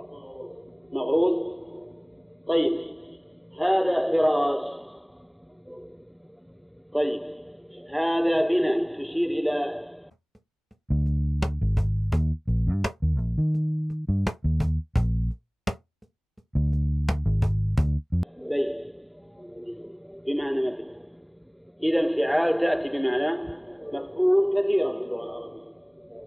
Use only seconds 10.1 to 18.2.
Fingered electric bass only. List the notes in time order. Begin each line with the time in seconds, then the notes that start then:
10.90 D2
11.61 G#1
12.12 D#2
12.48 A#1
12.67 G2
13.02 D#2
13.19 A#1
13.38 D#3
14.09 G2
14.44 D#2
14.96 A#1
16.55 D2
17.26 G#1
17.78 D2
18.12 F2